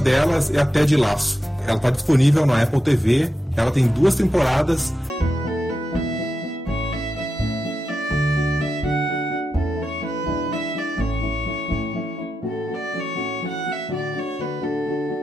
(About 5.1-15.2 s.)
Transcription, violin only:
5.10 5.22 C#5 medium
5.20 5.48 B4 medium
5.47 5.70 A4 medium
5.69 5.97 B4 medium
5.96 6.50 E5 medium
6.66 6.94 C#5 medium
6.93 7.16 E5 medium
7.16 7.90 E5 medium
7.88 8.63 D5 medium
8.61 8.83 E5 medium
8.85 9.35 F#5 medium
9.55 9.83 A4 medium
9.82 10.04 C#5 medium
10.05 10.54 B4 medium
10.52 10.79 E5 medium
10.78 11.01 D5 medium
11.00 12.21 C#5 medium
12.47 12.75 A4 medium
12.74 13.01 D5 medium
12.99 13.45 C#5 medium
13.47 13.73 F#5 medium
13.72 13.92 E5 medium
13.93 14.20 D5 medium
14.19 14.42 C#5 medium
14.41 14.65 B4 medium
14.63 15.17 A4 medium

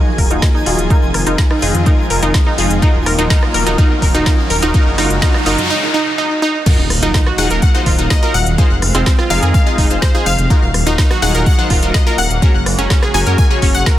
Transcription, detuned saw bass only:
0.18 0.28 D#1 medium
0.31 0.39 D#1 medium
0.66 0.76 D#1 medium
0.79 0.87 D#1 medium
1.03 1.11 F1 medium
1.14 1.24 F1 medium
1.27 1.36 F1 medium
1.62 1.72 F1 medium
1.75 1.84 F2 medium
2.10 2.20 F1 medium
2.23 2.32 F1 medium
2.58 2.68 F1 medium
2.71 2.80 F1 medium
2.95 3.03 D#1 medium
3.06 3.16 D#1 loud
3.19 3.27 D#1 medium
3.54 3.64 D#1 loud
3.67 3.75 D#1 medium
4.02 4.12 D#1 loud
4.14 4.23 D#1 medium
4.50 4.60 D#1 medium
4.62 4.71 D#1 medium
4.87 4.95 F#1 medium
4.98 5.08 F#1 medium
5.11 5.19 F#1 medium
5.46 5.56 F#1 loud
5.59 5.67 F#2 medium
6.79 6.88 D#1 medium
6.90 7.00 D#1 medium
7.03 7.12 D#1 medium
7.38 7.48 D#1 medium
7.51 7.60 D#1 medium
7.86 7.96 D#1 loud
7.99 8.07 D#1 medium
8.34 8.44 D#1 medium
8.47 8.55 D#1 medium
8.70 8.79 F1 medium
8.82 8.92 F1 loud
8.95 9.03 F1 medium
9.30 9.40 F1 loud
9.43 9.51 F2 medium
9.78 9.88 F1 loud
9.91 9.99 F1 medium
10.26 10.36 F1 loud
10.39 10.48 F1 medium
10.63 10.72 D#1 medium
10.74 10.84 D#1 loud
10.87 10.95 D#1 medium
11.22 11.32 D#1 loud
11.35 11.43 D#1 medium
11.70 11.80 D#1 loud
11.82 11.91 D#1 medium
12.18 12.28 D#1 medium
12.31 12.39 D#1 medium
12.55 12.63 F#1 medium
12.66 12.76 F#1 loud
12.79 12.87 F#1 medium
13.14 13.24 F#1 medium
13.27 13.35 F#2 medium
13.62 13.72 F#1 loud
13.75 13.84 F#1 medium

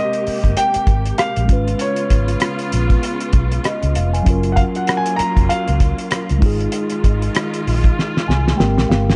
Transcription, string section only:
0.00 1.47 C3 medium
0.00 1.47 A#3 medium
0.00 1.47 G4 medium
1.48 4.24 C#3 medium
1.48 4.24 B3 medium
1.48 4.23 F4 medium
4.28 6.41 F#3 medium
4.28 6.41 A#3 medium
4.28 6.40 F4 medium
6.41 8.56 D#3 medium
6.41 8.56 G#3 medium
6.41 9.16 F4 medium
8.58 9.16 C3 medium
8.58 9.16 A#3 medium

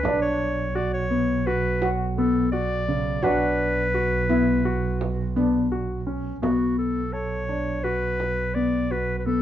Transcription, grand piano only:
0.05 0.62 D4 medium
0.75 1.04 F#4 medium
1.11 1.39 B3 medium
1.47 2.04 F#4 medium
2.18 2.46 B3 medium
2.53 2.81 F#4 medium
2.88 3.17 C#3 medium
3.24 3.81 D4 medium
3.94 4.23 F#4 medium
4.30 4.58 B3 medium
4.65 5.22 F#4 medium
5.36 5.65 B3 medium
5.72 6.00 F#4 medium
6.07 6.35 C#4 medium
6.42 6.99 B3 medium
7.13 7.42 A4 medium
7.49 7.77 D4 medium
7.84 8.41 F#4 medium
8.56 8.84 B3 medium
8.91 9.19 F#4 medium
9.26 9.42 B3 medium

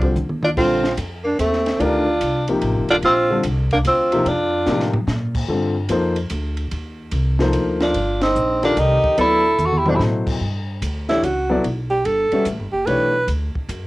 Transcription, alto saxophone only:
0.00 0.17 F3 medium
0.44 0.50 F4 medium
0.58 0.96 F4 loud
1.26 1.38 D4 medium
1.39 1.82 C4 medium
1.80 2.48 F4 medium
2.91 2.96 F4 medium
3.04 3.42 F4 loud
3.73 3.79 D4 medium
3.87 4.28 F4 medium
4.28 4.95 F4 medium
7.81 8.19 F4 medium
8.23 8.61 D#4 medium
8.64 8.80 F4 medium
8.78 9.18 G4 medium
9.19 9.65 A4 loud
9.65 9.80 A4 medium
9.78 9.90 G4 medium
9.89 9.96 F#4 medium
9.95 10.00 G4 medium
11.09 11.25 E4 medium
11.24 11.64 F#4 medium
11.90 12.07 G4 medium
12.06 12.46 A4 medium
12.72 12.88 G4 medium
12.86 13.28 B4 medium

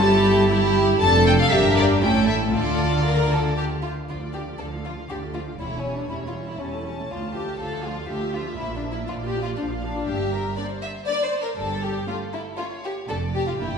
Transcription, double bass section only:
0.00 0.97 G1 loud
1.02 1.48 F1 loud
1.52 2.01 G1 loud
2.02 2.54 A1 medium
2.53 3.89 D2 medium
4.09 4.54 D2 soft
4.60 5.04 D2 soft
5.10 5.54 D2 soft
5.59 6.03 E1 medium
6.10 6.54 E1 soft
6.60 7.03 E1 soft
7.09 7.53 D2 medium
7.59 8.03 D2 soft
8.09 8.52 D2 medium
8.58 9.02 A#1 medium
9.08 9.52 A#1 medium
9.57 10.01 A#1 medium
10.07 10.49 G1 medium
11.57 11.99 G1 medium
13.08 13.50 F1 medium
13.59 13.78 G1 medium

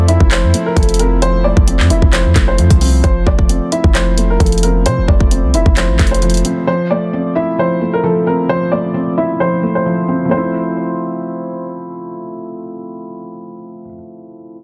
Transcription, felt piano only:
0.00 0.30 F3 medium
0.00 0.52 A3 medium
0.00 0.98 C4 medium
0.09 1.22 E4 loud
0.31 0.75 F3 medium
0.54 1.43 A3 medium
0.76 1.20 F3 medium
0.99 1.65 C4 medium
1.22 2.11 F3 medium
1.45 2.34 A3 medium
1.67 2.80 C4 medium
1.90 3.04 E4 loud
2.13 2.57 F3 medium
2.36 3.04 A3 medium
2.59 3.02 F3 medium
2.81 3.04 C4 medium
3.04 3.94 F3 medium
3.27 4.16 A3 medium
3.49 4.62 C4 medium
3.72 4.86 E4 medium
3.95 4.38 F3 medium
4.17 5.07 A3 medium
4.40 4.84 F3 medium
4.63 5.30 C4 medium
4.86 5.75 F3 medium
5.09 5.98 A3 medium
5.31 6.44 C4 medium
5.54 6.68 E4 medium
5.77 6.21 F3 medium
5.99 6.68 A3 medium
6.22 6.66 F3 medium
6.45 6.68 C4 medium
6.67 7.57 F3 medium
6.91 7.80 A3 medium
7.13 8.25 C4 medium
7.36 8.49 E4 medium
7.58 8.02 F3 medium
7.81 8.70 A3 medium
8.03 8.48 F3 medium
8.27 8.93 C4 medium
8.49 9.38 F3 medium
8.72 9.62 A3 medium
8.94 10.07 C4 medium
9.18 10.31 E4 medium
9.40 9.84 F3 medium
9.63 10.28 A3 medium
9.86 10.24 F3 medium
10.08 10.31 C4 medium
10.25 13.81 F3 medium
10.25 13.85 A3 medium
10.33 13.89 C4 medium
10.33 13.93 E4 medium

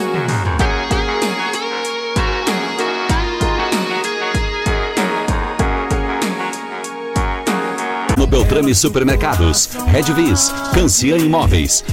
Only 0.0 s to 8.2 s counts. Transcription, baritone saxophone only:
0.14 0.25 F#2 medium
0.28 0.41 D#2 medium
0.45 0.56 F2 medium
0.60 0.83 F#2 loud
1.08 1.18 F#2 medium
1.22 1.29 F#3 soft
1.39 1.49 F#3 medium
1.70 1.81 G#2 medium
2.16 2.48 G#2 medium
2.47 2.70 F#2 medium
2.78 3.25 F#2 medium
3.58 3.69 F#2 medium
3.72 3.79 F#3 soft
3.90 4.00 F#3 medium
4.21 4.31 F#3 medium
4.66 4.89 F#2 medium
4.97 5.20 F#2 medium
5.28 5.52 F2 medium
5.59 5.83 F#2 loud
6.08 6.18 F#2 loud
6.22 6.29 F#3 soft
6.39 6.50 F#3 medium
6.70 6.81 F#2 medium
7.16 7.39 F#2 medium
7.46 7.70 D#2 medium
7.78 8.11 F#2 medium
8.09 8.16 A2 loud

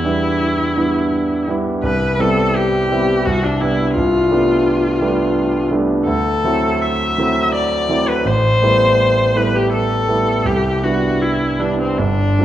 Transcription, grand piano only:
0.00 1.86 E2 soft
0.05 0.72 G3 soft
0.05 0.72 B3 soft
0.05 0.72 D4 soft
0.05 0.72 E4 soft
0.76 1.44 G3 soft
0.76 1.44 B3 soft
0.76 1.44 D4 soft
0.76 1.44 E4 soft
1.48 1.80 G3 soft
1.48 1.80 B3 soft
1.48 1.81 D4 soft
1.48 1.81 E4 soft
1.83 2.19 C2 soft
2.19 2.86 G3 soft
2.19 2.86 B3 soft
2.19 2.87 C4 soft
2.19 2.87 E4 soft
2.91 3.22 G3 soft
2.91 3.23 B3 soft
2.91 3.23 C4 soft
2.91 3.23 E4 soft
3.27 3.60 C2 soft
3.61 3.93 G3 soft
3.61 3.93 B3 soft
3.61 3.93 D4 soft
3.97 4.30 C2 soft
4.31 4.97 G3 soft
4.31 4.97 A3 soft
4.31 4.97 B3 soft
4.31 4.97 D4 soft
5.01 5.66 G3 soft
5.01 5.67 A3 soft
5.01 5.67 B3 soft
5.01 5.67 D4 soft
5.71 6.02 G3 soft
5.71 6.03 A3 soft
5.71 6.03 B3 soft
5.71 6.03 D4 soft
6.06 6.43 D2 soft
6.44 7.14 F#3 soft
6.44 7.14 A3 soft
6.44 7.15 C4 soft
6.44 7.15 E4 soft
7.18 7.85 F#3 soft
7.18 7.85 A3 soft
7.18 7.86 C4 soft
7.18 7.86 E4 soft
7.89 8.22 F#3 soft
7.89 8.23 A3 soft
7.89 8.23 C4 soft
7.89 8.23 E4 soft
8.25 8.61 A1 soft
8.62 9.31 G3 soft
8.62 9.31 A3 soft
8.62 9.31 B3 soft
8.62 9.31 E4 soft
9.35 10.04 G3 soft
9.35 10.04 A3 soft
9.35 10.05 B3 soft
9.35 10.05 E4 soft
10.08 10.41 G3 soft
10.08 10.42 A3 soft
10.08 10.42 B3 soft
10.08 10.42 E4 soft
10.45 10.81 C2 soft
10.83 11.55 G3 soft
10.83 11.55 B3 soft
10.83 11.56 D4 soft
10.83 11.56 E4 soft
11.59 11.94 G3 soft
11.59 11.94 B3 soft
11.59 11.94 D4 soft
11.59 11.95 E4 soft
11.99 12.37 G1 soft
12.38 12.44 G3 soft
12.38 12.44 A3 soft
12.38 12.44 C4 soft
12.38 12.44 F4 soft

